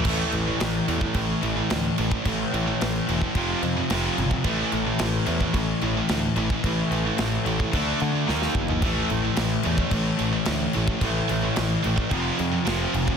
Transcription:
<<
  \new Staff \with { instrumentName = "Overdriven electric guitar" } { \clef bass \time 4/4 \key a \minor \tempo 4 = 109 <a, e a>1 | <a, e a>2 <f, c f>4 <f, c f>4 | <a, e a>1 | <a, e a>2 <d a d'>4 <dis ais dis'>4 |
<a, e a>1 | <a, e a>2 <f, c f>4 <f, c f>4 | }
  \new Staff \with { instrumentName = "Distorted electric guitar" } { \clef bass \time 4/4 \key a \minor <a, e a>8 <a, e>16 <a, e>16 <a, e>8 <a, e>16 <a, e>16 <a, e>8 <a, e>16 <a, e>16 <a, e>8 <a, e>16 <a, e>16 | <a, e>8 <a, e>16 <a, e>16 <a, e>8 <a, e>16 <a, e>16 <f, c f>8 <f, c>16 <f, c>16 <f, c f>8 <f, c>16 <f, c>16 | <a, e a>8 <a, e>16 <a, e>16 <a, e>8 <a, e>16 <a, e>16 <a, e>8 <a, e>16 <a, e>16 <a, e>8 <a, e>16 <a, e>16 | <a, e>8 <a, e>16 <a, e>16 <a, e>8 <a, e>16 <a, e>16 <d a d'>8 <d a>16 <d a>16 <dis ais dis'>8 <dis ais>16 <dis ais>16 |
<a, e a>8 <a, e>16 <a, e>16 <a, e>8 <a, e>16 <a, e>16 <a, e>8 <a, e>16 <a, e>16 <a, e>8 <a, e>16 <a, e>16 | <a, e>8 <a, e>16 <a, e>16 <a, e>8 <a, e>16 <a, e>16 <f, c f>8 <f, c>16 <f, c>16 <f, c f>8 <f, c>16 <f, c>16 | }
  \new Staff \with { instrumentName = "Distorted electric guitar" } { \clef bass \time 4/4 \key a \minor <a, e a>8 <a, e>16 <a, e>16 <a, e>8 <a, e>16 <a, e>16 <a, e>8 <a, e>16 <a, e>16 <a, e>8 <a, e>16 <a, e>16 | <a, e>8 <a, e>16 <a, e>16 <a, e>8 <a, e>16 <a, e>16 <f, c f>8 <f, c>16 <f, c>16 <f, c f>8 <f, c>16 <f, c>16 | <a, e a>8 <a, e>16 <a, e>16 <a, e>8 <a, e>16 <a, e>16 <a, e>8 <a, e>16 <a, e>16 <a, e>8 <a, e>16 <a, e>16 | <a, e>8 <a, e>16 <a, e>16 <a, e>8 <a, e>16 <a, e>16 <d a d'>8 <d a>16 <d a>16 <dis ais dis'>8 <dis ais>16 <dis ais>16 |
<a, e a>8 <a, e>16 <a, e>16 <a, e>8 <a, e>16 <a, e>16 <a, e>8 <a, e>16 <a, e>16 <a, e>8 <a, e>16 <a, e>16 | <a, e>8 <a, e>16 <a, e>16 <a, e>8 <a, e>16 <a, e>16 <f, c f>8 <f, c>16 <f, c>16 <f, c f>8 <f, c>16 <f, c>16 | }
  \new Staff \with { instrumentName = "Picked electric bass" } { \clef bass \time 4/4 \key a \minor a,,8 a,,8 a,,8 e,8 a,,8 a,,8 d,8 a,,8 | a,,8 a,,8 a,,8 e,,8 f,,8 f,8 f,,8 g,,8 | a,,8 a,,8 a,,8 e,8 a,,8 a,,8 d,8 a,,8 | a,,8 a,,8 a,,8 a,,8 d,8 d8 dis,8 g,,8 |
a,,8 a,,8 a,,8 e,8 a,,8 a,,8 d,8 a,,8 | a,,8 a,,8 a,,8 a,,8 f,,8 f,8 f,,8 f,,8 | }
  \new DrumStaff \with { instrumentName = "Drums" } \drummode { \time 4/4 <cymc bd>8 cymc8 <cymc sn>8 cymc16 bd16 <cymc bd>8 cymc8 <cymc sn>8 cymc16 bd16 | <cymc bd>8 cymc8 <cymc sn>8 cymc16 bd16 <cymc bd>8 cymc8 <cymc sn>8 cymc16 bd16 | <cymc bd>8 cymc8 <cymc sn>8 cymc16 bd16 <cymc bd>8 cymc8 <cymc sn>8 cymc16 bd16 | <cymc bd>8 cymc8 <cymc sn>8 cymc16 bd16 <cymc bd>8 cymc8 sn16 sn16 bd16 tomfh16 |
<cymc bd>8 cymc8 <cymc sn>8 cymc16 bd16 <cymc bd>8 cymc8 <cymc sn>8 cymc16 bd16 | <cymc bd>8 cymc8 <cymc sn>8 cymc16 bd16 <cymc bd>8 cymc8 <cymc sn>8 cymc16 bd16 | }
>>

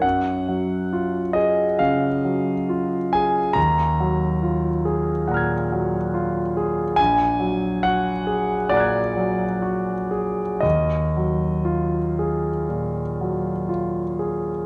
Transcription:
<<
  \new Staff \with { instrumentName = "Grand piano" } { \time 4/4 \key ees \minor \tempo 4 = 68 << { r1 | r2 <ges'' bes'' f''' aes'''>2 | r2 <fis'' bes'' fis''' aes'''>2 | r1 | } \\ { ges''4. ees''8 f''4. aes''8 | bes''2~ bes''8 r4. | aes''4 fis''4 d''2 | ees''2. r4 | } >> }
  \new Staff \with { instrumentName = "Grand piano" } { \time 4/4 \key ees \minor ges,8 ges8 f'8 aes'8 des8 ges8 f'8 aes'8 | ees,8 ges8 f'8 aes'8 bes,8 ges8 f'8 aes'8 | bes,,8 fis8 fis'8 aes'8 bes,8 fis8 fis'8 aes'8 | ees,8 ges8 f'8 aes'8 bes,8 ges8 f'8 aes'8 | }
>>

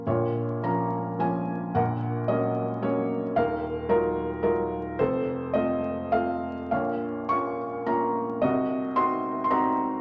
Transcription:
<<
  \new Staff \with { instrumentName = "Felt piano" } { \time 3/4 \key bes \minor \tempo 4 = 108 << { des''4 bes''4 aes''4 | ges''4 ees''4 des''8. r16 | f''4 bes'4 bes'4 | c''4 ees''4 f''8. r16 |
f''4 des'''4 bes''4 | ees''4 c'''8.~ c'''32 c'''32 bes''4 | } \\ { f'4. r4. | bes'4. r4. | bes'4. r4. | a'4. r4. |
des''4. r4. | ges'4. r4. | } >> }
  \new Staff \with { instrumentName = "Felt piano" } { \time 3/4 \key bes \minor <bes,, bes,>4 <f bes des'>4 <f bes des'>4 | <bes,, bes,>4 <ges bes des'>4 <ges bes des'>4 | <ees,, ees,>4 <ges ees' f'>4 <ges ees' f'>4 | <f,, f,>4 <a c' f'>4 <a c' f'>4 |
<bes,, bes,>4 <bes des' f'>4 <bes des' f'>4 | <c, c>4 <c' ees' ges'>4 <c' ees' ges'>4 | }
>>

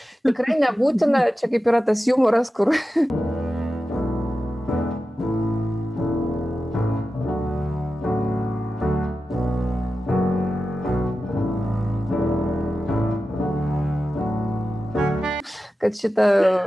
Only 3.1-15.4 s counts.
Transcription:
<<
  \new Staff \with { instrumentName = "Bandoneon" } { \time 4/4 \key d \major \tempo 4 = 117 r1 | r1 | r1 | r1 |
r1 | r2. cis'8 d'8 | }
  \new Staff \with { instrumentName = "Grand piano" } { \clef bass \time 4/4 \key d \major <e, d e gis b e'>4. <b,, b, d gis b e'>4. <e, d e gis b e'>8 r8 | <a,, a, cis e a e'>4. <e,, e, cis e a e'>4. <a,, a, cis e a e'>8 r32 b,,32 c,32 cis,32 | <d, d fis a fis'>4. <a,, a, d fis a fis'>4. <d, d fis a fis'>8 r8 | <b,, b, d fis b fis'>4. <fis,, fis, d fis b fis'>4. <b,, b, d fis b fis'>8 r32 fis,,32 g,,32 gis,,32 |
<a,, a, cis g a e'>4. <e,, e, cis g a e'>4. <a,, a, cis g a e'>8 r32 b,,32 c,32 cis,32 | <d, d fis a fis'>4. <a,, a, d fis a fis'>4. <d, d fis a fis'>8 r8 | }
  \new Staff \with { instrumentName = "Double bass" } { \clef bass \time 4/4 \key d \major e,4. b,,4. e,8 r8 | a,,4. e,,4. a,,8 c,8 | d,4. a,,4. d,8 r8 | b,,4. fis,,4. b,,8 g,,8 |
a,,4. e,,4. a,,8 c,8 | d,4. a,,4. d,8 r8 | }
>>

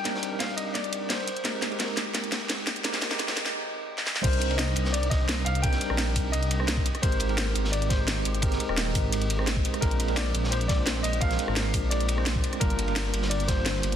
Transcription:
<<
  \new Staff \with { instrumentName = "Grand piano" } { \time 4/4 \key c \minor \tempo 4 = 172 g''4 f''8 ees''8 d''4 c''4~ | c''8 r2. r8 | r1 | c''4 ees''4 d''8 ees''4 f''8 |
g''4. r8 ees''2 | c''2 d''8 c''4.~ | c''8 r2. r8 | bes'4 d''4 c''8 d''4 ees''8 |
f''4. r8 d''2 | bes'2 d''8 c''4. | }
  \new Staff \with { instrumentName = "Tine electric piano" } { \time 4/4 \key c \minor <g c' d' ees' bes'>8. <g c' d' ees' bes'>16 r2. | <aes c' ees' g' bes'>8. <aes c' ees' g' bes'>16 r2. | <aes c' ees' g' bes'>8. <aes c' ees' g' bes'>16 r2. | <g c' d' ees' bes'>8. <g c' d' ees' bes'>16 r4. r16 <g c' d' ees' c''>4~ <g c' d' ees' c''>16 |
<g c' d' ees' bes'>8. <g c' d' ees' bes'>16 r4. r16 <g c' d' ees' c''>8. r8 | <aes c' ees' g' bes'>8. <aes c' ees' g' bes'>16 r4. r16 <aes c' ees' g' c''>4~ <aes c' ees' g' c''>16 | <aes c' ees' g' bes'>8. <aes c' ees' g' bes'>16 r4. r16 <aes c' ees' g' c''>4~ <aes c' ees' g' c''>16 | <aes c' d' f' bes'>8. <aes c' d' f' bes'>16 r4. r16 <aes c' d' f' c''>4~ <aes c' d' f' c''>16 |
<aes c' d' f' bes'>8. <aes c' d' f' bes'>16 r4. r16 <aes c' d' f' c''>4~ <aes c' d' f' c''>16 | <g bes d' f' bes'>8. <g bes d' f' bes'>16 r4. r16 <g bes d' f' c''>4~ <g bes d' f' c''>16 | }
  \new Staff \with { instrumentName = "Detuned saw bass" } { \clef bass \time 4/4 \key c \minor c,8 r16 bes,,8. c,2 r8 | aes,,4. aes,,2 aes,,8~ | aes,,8 r2. r8 | c,4. c,2 c,8~ |
c,8 r16 bes,,8. c,2 r8 | aes,,4. aes,,2 aes,,8~ | aes,,8 r16 ees,,8. aes,,2 r8 | bes,,4. bes,,2 bes,,8~ |
bes,,8 r16 aes,,8. bes,,2 r8 | g,,4. g,,2 g,,8 | }
  \new DrumStaff \with { instrumentName = "Drums" } \drummode { \time 4/4 <hh cymr sn>16 sn16 <hh cymr>8 <hh cymr sn>8 <hh cymr>8 <hh cymr sn>16 hh16 <hh cymr>8 <hh cymr sn>8 <hh cymr>16 hh16 | <hh cymr sn>8 <hh cymr sn>16 cymr16 <hh cymr sn>8 <hh cymr sn>8 <hh cymr sn>16 hh16 <hh cymr sn>8 <hh cymr sn>8 <hh cymr sn>16 hh16 | <hh cymr sn>16 <hh sn>16 <hh cymr sn>16 sn16 <hh cymr sn>16 <cymr sn>16 <hh sn>16 <cymr sn>16 r4 r16 sn16 sn16 sn16 | <cymc hh bd cymr>16 hh16 <hh cymr>16 cymr16 <hh cymr sn>8 <hh cymr>16 sn16 <hh cymr>16 hh16 <hh bd cymr sn>8 <hh cymr sn>8 <hh cymr>16 hh16 |
<hh bd cymr>16 <hh sn>16 <hh cymr>16 ss16 <hh cymr sn>8 <hho bd cymr>8 <hh cymr>16 hh16 <hh cymr>16 ss16 <hh cymr sn>16 bd16 <hh cymr>16 <hh ss>16 | <hh bd cymr>16 hh16 <hh cymr>16 cymr16 <hh cymr sn>8 <hh cymr>16 sn16 <hh cymr>16 hh16 <hh bd cymr sn>8 <hh cymr sn>8 <hh cymr>16 hh16 | <hh bd cymr>16 <hh sn>16 <hh cymr>16 ss16 <hh cymr sn>16 ss16 <hho bd cymr>8 <hh cymr>16 hh16 <hh cymr>16 ss16 <hh cymr sn>16 bd16 <hh cymr>16 <hh ss>16 | <hh bd cymr>16 hh16 <hh cymr>16 cymr16 <hh cymr sn>8 <hh cymr>16 sn16 <hh cymr>16 hh16 <hh bd cymr sn>8 <hh cymr sn>8 <hh cymr>16 hh16 |
<hh bd cymr>16 <hh sn>16 <hh cymr>16 ss16 <hh cymr sn>8 <hho bd cymr>8 <hh cymr>16 hh16 <hh cymr>16 ss16 <hh cymr sn>16 bd16 <hh cymr>16 <hh ss>16 | <hh bd cymr>16 hh16 <hh cymr>16 cymr16 <hh cymr sn>8 <hh cymr>16 sn16 <hh cymr>16 hh16 <hh bd cymr sn>8 <hh cymr sn>8 <hh cymr>8 | }
>>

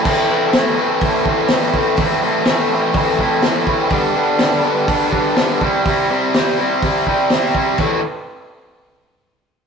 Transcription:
<<
  \new Staff \with { instrumentName = "Overdriven electric guitar" } { \time 4/4 \key a \minor \tempo 4 = 124 <a, e a c' e'>8 <a, e a c' e'>8 <a, e a c' e'>8 <a, e a c' e'>8 <a, e a c' e'>8 <a, e a c' e'>8 <a, e a c' e'>8 <a, e a c' e'>8 | <a, e a c' e'>8 <a, e a c' e'>8 <a, e a c' e'>8 <a, e a c' e'>8 <a, e a c' e'>8 <a, e a c' e'>8 <a, e a c' e'>8 <a, e a c' e'>8 | <g, d g b d'>8 <g, d g b d'>8 <g, d g b d'>8 <g, d g b d'>8 <g, d g b d'>8 <g, d g b d'>8 <g, d g b d'>8 <c g c' e'>8 | <c g c' e'>8 <c g c' e'>8 <c g c' e'>8 <c g c' e'>8 <c g c' e'>8 <c g c' e'>8 <c g c' e'>8 <c g c' e'>8 |
<a, e a c' e'>8 r2. r8 | }
  \new DrumStaff \with { instrumentName = "Drums" } \drummode { \time 4/4 <cymc bd>4 <hho sn>4 <hho bd>8 bd8 <hho sn>8 bd8 | <hho bd>4 <hho sn>4 <hho bd>8 bd8 <hho sn>8 bd8 | <hho bd>4 <hho sn>4 <hho bd>8 bd8 <hho sn>8 bd8 | <hho bd>4 <hho sn>4 <hho bd>8 bd8 <hho sn>8 bd8 |
<cymc bd>4 r4 r4 r4 | }
>>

